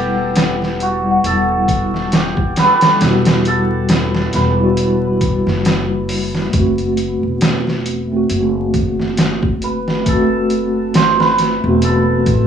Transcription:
Already playing: E1 G3 E4 G4 A4 B4 F#5
0.36 snare, closed hi-hat
0.62 snare
0.80 F#4, closed hi-hat
1.01 G3
1.06 E4
1.11 F#5
1.24 E1 A4, closed hi-hat
1.68 kick, closed hi-hat
1.94 snare
2.12 G4, snare, closed hi-hat
2.37 kick
2.56 B4, snare, closed hi-hat
2.65 A4
2.75 B4
2.81 snare, closed hi-hat
2.97 E1 G3, closed hi-hat
3.02 E4, snare
3.07 F#4
3.25 snare, closed hi-hat
3.45 A4, closed hi-hat
3.89 snare, closed hi-hat
4.15 snare
4.33 E1 B4, snare, closed hi-hat
4.54 G3
4.59 E4
4.64 F#4
4.77 closed hi-hat
5.21 kick, closed hi-hat
5.47 F#1, snare
5.65 snare, closed hi-hat
6.09 open hi-hat
6.35 snare
6.50 A3, kick, closed hi-hat
6.54 F#1 C4
6.60 F#4
6.78 closed hi-hat
6.97 closed hi-hat
7.23 E1
7.41 snare, closed hi-hat
7.67 snare
7.86 closed hi-hat
8.07 A3
8.12 C4
8.17 F#4
8.30 F#1, closed hi-hat
8.74 kick, closed hi-hat
9.00 snare
9.17 snare, closed hi-hat
9.43 kick
9.62 B4, closed hi-hat
9.88 snare
10.02 A3, kick, closed hi-hat
10.07 C4 A4
10.12 F#4
10.50 closed hi-hat
10.94 C5, snare, closed hi-hat
11.20 B4, snare
11.38 snare, closed hi-hat
11.59 A3
11.64 E1 C4
11.69 F#4
11.82 A4, closed hi-hat
12.26 A1, kick, closed hi-hat

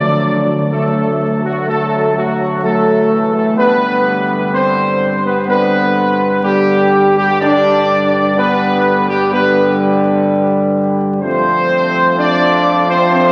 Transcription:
Already playing: D2 D3 F#3 A3 D4 D5
0.71 F#3 A3 A4
1.43 F#3 F#4
1.67 F#3 A3 A4
2.14 F#3 F#4
2.62 F#3 A3 A4
3.12 E3
3.33 A3 A4
3.56 G2 D3 G3 B3 B4
4.53 C4 C5
5.24 B3 B4
5.47 D3 G3 B3 B4
6.43 D3 G3 G4
7.18 G3 G4
7.40 G2 D3 G3 D4 D5
8.37 D3 G3 B3 B4
9.09 G3 G4
9.33 D3 G3 B3 B4
11.22 F2 F3 A3 C4 C5
12.19 D4 D5
12.90 C4 C5
13.13 C4 C5

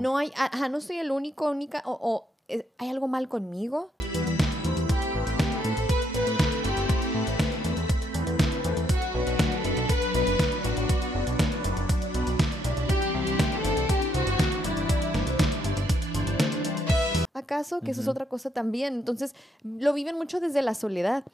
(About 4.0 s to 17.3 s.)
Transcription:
Already playing: G3 E4 B5
4.02 closed hi-hat
4.14 E2 G3 B3 E4 B4, closed hi-hat
4.27 E2, closed hi-hat
4.39 kick, snare, closed hi-hat
4.52 closed hi-hat
4.64 E2 A3 C4 E4 C5, closed hi-hat
4.77 E2, closed hi-hat
4.89 A3 C4 G4, kick, closed hi-hat
5.02 closed hi-hat
5.15 A1 A3 C4 E4 B4
5.23 G4, closed hi-hat
5.27 A1
5.39 kick, snare, closed hi-hat
5.52 closed hi-hat
5.56 A4
5.64 A2 A3 C4 E4 B4, closed hi-hat
5.77 A1, closed hi-hat
5.89 B4, kick, closed hi-hat
6.02 closed hi-hat
6.14 A1 A3 C4 E4 B4, closed hi-hat
6.27 A2, closed hi-hat
6.39 kick, snare, closed hi-hat
6.52 closed hi-hat
6.64 G1 A3 C4 E4 G4 C5, closed hi-hat
6.77 G1, closed hi-hat
6.89 kick, closed hi-hat
7.02 closed hi-hat
7.14 A2 A3 C4 E4 B4
7.27 A1, closed hi-hat
7.39 kick, snare, closed hi-hat
7.52 closed hi-hat
7.64 E2 A3 C4 E4 B4, closed hi-hat
7.77 E2, closed hi-hat
7.89 kick, closed hi-hat
8.02 closed hi-hat
8.14 E2 A3 C4 E4 B4, closed hi-hat
8.27 E2, closed hi-hat
8.39 kick, snare, closed hi-hat
8.52 A3 C4 E4 B4, closed hi-hat
8.64 E2 A3 C4 E4 B4, closed hi-hat
8.77 E2, closed hi-hat
8.89 F#3 D4 F#4, kick, closed hi-hat
9.02 closed hi-hat
9.14 B1 F#3 B3 D4 B4
9.23 F#4, closed hi-hat
9.27 B1
9.39 kick, snare, closed hi-hat
9.52 closed hi-hat
9.56 A4
9.64 F#1 F#3 B3 D4 B4, closed hi-hat
9.77 B1, closed hi-hat
9.89 B4, kick, closed hi-hat
10.02 closed hi-hat
10.14 B1 F#3 B3 D4 B4, closed hi-hat
10.27 F#1, closed hi-hat
10.39 kick, snare, closed hi-hat
10.52 closed hi-hat
10.64 A1 F#3 B3 D4 F#4 D5, closed hi-hat
10.77 A1, closed hi-hat
10.89 kick, closed hi-hat
11.02 closed hi-hat
11.14 F#1 F#3 B3 D4 B4
11.27 B1, closed hi-hat
11.39 kick, snare, closed hi-hat
11.52 closed hi-hat
11.64 F#1 F#3 B3 D4 B4, closed hi-hat
11.77 F#1, closed hi-hat
11.89 kick, closed hi-hat
12.02 closed hi-hat
12.14 B1 F#3 B3 D4 B4, closed hi-hat
12.27 B1, closed hi-hat
12.39 kick, snare, closed hi-hat
12.52 closed hi-hat
12.64 B1 G3 D4 E4 D5, closed hi-hat
12.77 B1, closed hi-hat
12.89 E3 C4 D4 G4, kick, closed hi-hat
13.02 closed hi-hat
13.14 C2 G3 D4 E4 C5
13.23 G4
13.27 C2, closed hi-hat
13.39 kick, snare, closed hi-hat
13.52 closed hi-hat
13.56 A4
13.64 G1 G3 D4 E4 C5, closed hi-hat
13.77 C2, closed hi-hat
13.89 G4, kick, closed hi-hat
14.02 closed hi-hat
14.14 C2 G3 D4 E4 F#4 C5, closed hi-hat
14.27 G1, closed hi-hat
14.39 kick, snare, closed hi-hat
14.52 closed hi-hat
14.64 G1 G3 D4 E4 D5, closed hi-hat
14.77 G1, closed hi-hat
14.89 kick, closed hi-hat
15.02 closed hi-hat
15.14 G1 G3 D4 E4 C5, snare, closed hi-hat
15.27 C2, closed hi-hat
15.39 kick, snare, closed hi-hat
15.52 closed hi-hat
15.64 G1 G3 D4 E4 C5, closed hi-hat
15.77 G1, closed hi-hat
15.89 kick, closed hi-hat
16.02 closed hi-hat
16.14 G1 G3 D4 E4 C5, closed hi-hat
16.27 G1, closed hi-hat
16.40 snare, closed hi-hat
16.52 G3 D4 E4 C5, closed hi-hat
16.64 G3 D4 E4 C5, closed hi-hat
16.77 closed hi-hat
16.89 B2 G3 E4 B4 E5, kick, closed hi-hat, crash
17.02 closed hi-hat
17.14 E2 G3 B3 E4 B4, open hi-hat

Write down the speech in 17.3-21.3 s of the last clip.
¿Acaso? Que eso es otra cosa también. Entonces, lo viven mucho desde la soledad.